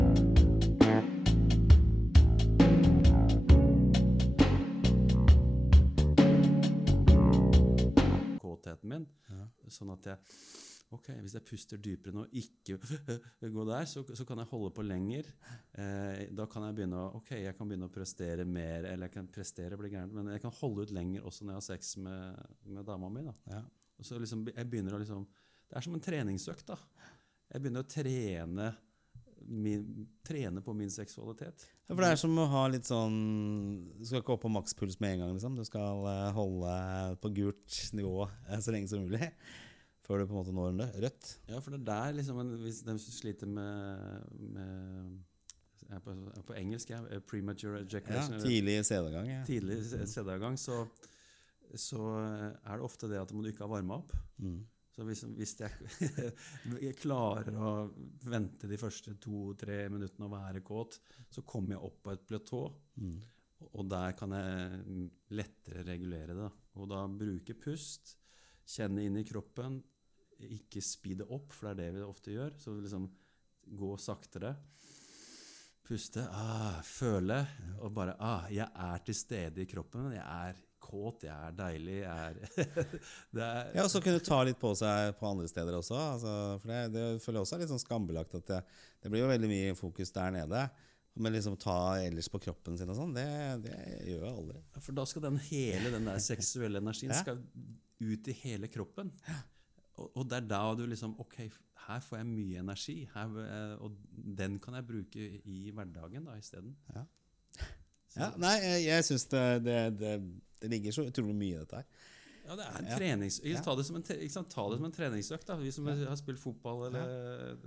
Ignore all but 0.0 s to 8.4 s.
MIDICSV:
0, 0, Header, 1, 4, 480
1, 0, Start_track
1, 0, Key_signature, 2, "minor"
1, 0, Tempo, 895522
1, 1875, Time_signature, 4, 2, 24, 8
1, 4493, End_track
2, 0, Start_track
2, 0, Title_t, "FM electric piano"
2, 0, Program_c, 0, 5
2, 0, Control_c, 0, 64, 127
2, 0, Note_on_c, 0, 52, 81
2, 0, Note_on_c, 0, 54, 71
2, 0, Note_on_c, 0, 59, 71
2, 0, Note_on_c, 0, 61, 87
2, 1365, Note_off_c, 0, 52, 0
2, 1367, Note_off_c, 0, 54, 0
2, 1370, Note_off_c, 0, 59, 0
2, 1373, Note_off_c, 0, 61, 0
2, 1392, Note_on_c, 0, 52, 93
2, 1395, Note_on_c, 0, 54, 84
2, 1398, Note_on_c, 0, 59, 81
2, 1401, Note_on_c, 0, 61, 97
2, 1848, Note_off_c, 0, 52, 0
2, 1849, Note_off_c, 0, 54, 0
2, 1851, Note_off_c, 0, 59, 0
2, 1852, Note_off_c, 0, 61, 0
2, 1866, Note_on_c, 0, 50, 78
2, 1871, Note_on_c, 0, 54, 73
2, 1877, Note_on_c, 0, 57, 72
2, 1882, Control_c, 0, 64, 0
2, 1882, Note_on_c, 0, 61, 85
2, 1978, Control_c, 0, 64, 127
2, 3285, Note_off_c, 0, 50, 0
2, 3287, Note_off_c, 0, 54, 0
2, 3290, Note_off_c, 0, 57, 0
2, 3293, Note_off_c, 0, 61, 0
2, 3309, Note_on_c, 0, 50, 90
2, 3311, Note_on_c, 0, 54, 82
2, 3315, Note_on_c, 0, 57, 82
2, 3318, Note_on_c, 0, 61, 100
2, 3767, Note_off_c, 0, 50, 0
2, 3767, Note_off_c, 0, 54, 0
2, 3769, Note_off_c, 0, 57, 0
2, 3771, Note_off_c, 0, 61, 0
2, 3787, Note_on_c, 0, 50, 79
2, 3791, Note_on_c, 0, 54, 74
2, 3796, Note_on_c, 0, 57, 73
2, 3802, Note_on_c, 0, 61, 85
2, 4493, Note_off_c, 0, 50, 0
2, 4493, Note_off_c, 0, 54, 0
2, 4493, Note_off_c, 0, 57, 0
2, 4493, Note_off_c, 0, 61, 0
2, 4493, End_track
3, 0, Start_track
3, 0, Title_t, "Fretless electric bass"
3, 0, Program_c, 1, 35
3, 0, Note_on_c, 1, 33, 94
3, 379, Note_off_c, 1, 33, 0
3, 432, Note_on_c, 1, 45, 100
3, 523, Note_off_c, 1, 45, 0
3, 676, Note_on_c, 1, 33, 81
3, 1100, Note_off_c, 1, 33, 0
3, 1155, Note_on_c, 1, 33, 75
3, 1459, Note_off_c, 1, 33, 0
3, 1524, Note_on_c, 1, 28, 91
3, 1599, Note_off_c, 1, 28, 0
3, 1631, Note_on_c, 1, 33, 87
3, 1803, Note_off_c, 1, 33, 0
3, 1874, Note_on_c, 1, 35, 96
3, 2299, Note_off_c, 1, 35, 0
3, 2351, Note_on_c, 1, 30, 100
3, 2442, Note_off_c, 1, 30, 0
3, 2593, Note_on_c, 1, 35, 84
3, 3138, Note_off_c, 1, 35, 0
3, 3204, Note_on_c, 1, 38, 85
3, 3279, Note_off_c, 1, 38, 0
3, 3686, Note_on_c, 1, 30, 82
3, 3760, Note_off_c, 1, 30, 0
3, 3794, Note_on_c, 1, 35, 95
3, 4218, Note_off_c, 1, 35, 0
3, 4274, Note_on_c, 1, 30, 99
3, 4364, Note_off_c, 1, 30, 0
3, 4493, End_track
4, 0, Start_track
4, 0, Title_t, "Drums"
4, 84, Note_on_c, 9, 42, 54
4, 138, Note_off_c, 9, 42, 0
4, 194, Note_on_c, 9, 36, 59
4, 195, Note_on_c, 9, 42, 79
4, 248, Note_off_c, 9, 36, 0
4, 248, Note_off_c, 9, 42, 0
4, 328, Note_on_c, 9, 42, 61
4, 382, Note_off_c, 9, 42, 0
4, 433, Note_on_c, 9, 38, 126
4, 434, Note_on_c, 9, 42, 90
4, 487, Note_off_c, 9, 38, 0
4, 487, Note_off_c, 9, 42, 0
4, 675, Note_on_c, 9, 42, 89
4, 728, Note_off_c, 9, 42, 0
4, 805, Note_on_c, 9, 42, 65
4, 859, Note_off_c, 9, 42, 0
4, 911, Note_on_c, 9, 42, 85
4, 913, Note_on_c, 9, 36, 121
4, 965, Note_off_c, 9, 42, 0
4, 966, Note_off_c, 9, 36, 0
4, 1152, Note_on_c, 9, 42, 87
4, 1155, Note_on_c, 9, 36, 107
4, 1206, Note_off_c, 9, 42, 0
4, 1208, Note_off_c, 9, 36, 0
4, 1282, Note_on_c, 9, 42, 67
4, 1336, Note_off_c, 9, 42, 0
4, 1392, Note_on_c, 9, 42, 87
4, 1393, Note_on_c, 9, 38, 123
4, 1446, Note_off_c, 9, 38, 0
4, 1446, Note_off_c, 9, 42, 0
4, 1519, Note_on_c, 9, 42, 52
4, 1572, Note_off_c, 9, 42, 0
4, 1631, Note_on_c, 9, 36, 59
4, 1632, Note_on_c, 9, 42, 82
4, 1685, Note_off_c, 9, 36, 0
4, 1686, Note_off_c, 9, 42, 0
4, 1764, Note_on_c, 9, 42, 61
4, 1818, Note_off_c, 9, 42, 0
4, 1872, Note_on_c, 9, 42, 76
4, 1874, Note_on_c, 9, 36, 102
4, 1926, Note_off_c, 9, 42, 0
4, 1927, Note_off_c, 9, 36, 0
4, 2112, Note_on_c, 9, 42, 88
4, 2166, Note_off_c, 9, 42, 0
4, 2249, Note_on_c, 9, 42, 59
4, 2303, Note_off_c, 9, 42, 0
4, 2354, Note_on_c, 9, 42, 78
4, 2360, Note_on_c, 9, 38, 113
4, 2407, Note_off_c, 9, 42, 0
4, 2414, Note_off_c, 9, 38, 0
4, 2597, Note_on_c, 9, 42, 81
4, 2650, Note_off_c, 9, 42, 0
4, 2729, Note_on_c, 9, 42, 56
4, 2783, Note_off_c, 9, 42, 0
4, 2831, Note_on_c, 9, 36, 106
4, 2834, Note_on_c, 9, 42, 81
4, 2884, Note_off_c, 9, 36, 0
4, 2888, Note_off_c, 9, 42, 0
4, 3069, Note_on_c, 9, 36, 97
4, 3071, Note_on_c, 9, 42, 78
4, 3123, Note_off_c, 9, 36, 0
4, 3124, Note_off_c, 9, 42, 0
4, 3205, Note_on_c, 9, 42, 58
4, 3258, Note_off_c, 9, 42, 0
4, 3311, Note_on_c, 9, 42, 85
4, 3314, Note_on_c, 9, 38, 114
4, 3364, Note_off_c, 9, 42, 0
4, 3368, Note_off_c, 9, 38, 0
4, 3448, Note_on_c, 9, 42, 50
4, 3502, Note_off_c, 9, 42, 0
4, 3553, Note_on_c, 9, 42, 78
4, 3607, Note_off_c, 9, 42, 0
4, 3682, Note_on_c, 9, 42, 65
4, 3736, Note_off_c, 9, 42, 0
4, 3794, Note_on_c, 9, 36, 102
4, 3798, Note_on_c, 9, 42, 75
4, 3848, Note_off_c, 9, 36, 0
4, 3851, Note_off_c, 9, 42, 0
4, 3928, Note_on_c, 9, 42, 48
4, 3982, Note_off_c, 9, 42, 0
4, 4036, Note_on_c, 9, 42, 77
4, 4038, Note_on_c, 9, 36, 56
4, 4089, Note_off_c, 9, 42, 0
4, 4092, Note_off_c, 9, 36, 0
4, 4170, Note_on_c, 9, 42, 64
4, 4224, Note_off_c, 9, 42, 0
4, 4272, Note_on_c, 9, 38, 115
4, 4273, Note_on_c, 9, 42, 88
4, 4326, Note_off_c, 9, 38, 0
4, 4326, Note_off_c, 9, 42, 0
4, 4493, End_track
0, 0, End_of_file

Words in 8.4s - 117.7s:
kåtheten min, sånn at jeg Ok, hvis jeg puster dypere nå, ikke gå der, så, så kan jeg holde på lenger. Eh, da kan jeg begynne å ok, jeg kan begynne å prestere mer, eller jeg kan prestere blir gærent, men jeg kan holde ut lenger også når jeg har sex med, med dama mi. da. Ja. Og så liksom, jeg begynner å liksom, Det er som en treningsøkt. da. Jeg begynner å trene, min, trene på min seksualitet. Ja, For det er som å ha litt sånn Du skal ikke opp på makspuls med en gang. liksom Du skal eh, holde på gult nivå eh, så lenge som mulig. Før du på en måte når det rødt. Ja, for det er der liksom Hvis de sliter med, med jeg er på, jeg er på engelsk, jeg. eh, Premature ejaculation. Ja, tidlig sædavgang. Ja. tidlig sædavgang, så, så er det ofte det at du ikke ha varma opp. Så hvis, hvis jeg, jeg klarer å vente de første to-tre minuttene og være kåt, så kommer jeg opp på et platå. Og der kan jeg lettere regulere det. Og da bruke pust, kjenne inn i kroppen, ikke speede opp, for det er det vi ofte gjør. Så liksom gå saktere. Puste, ah, føle, og bare ah, Jeg er til stede i kroppen. Jeg er kåt, jeg er deilig, jeg er det er, Ja, og så kunne ta litt på seg på andre steder også. Altså, for det, det føler jeg også er litt sånn skambelagt at det, det blir jo veldig mye fokus der nede. Men liksom ta ellers på kroppen sin og sånn, det, det gjør jeg aldri. For da skal den hele den der seksuelle energien Ja. skal ut i hele kroppen. Og, og det er da du liksom Ok, her får jeg mye energi. Her, eh, og den kan jeg bruke i hverdagen da isteden. Ja, nei, jeg, jeg syns det, det, det, det ligger så utrolig mye i dette her. Ja, det er en trenings... ikke Ta, det som en, sant? Ta det som en treningsøkt. da Vi som har spilt fotball eller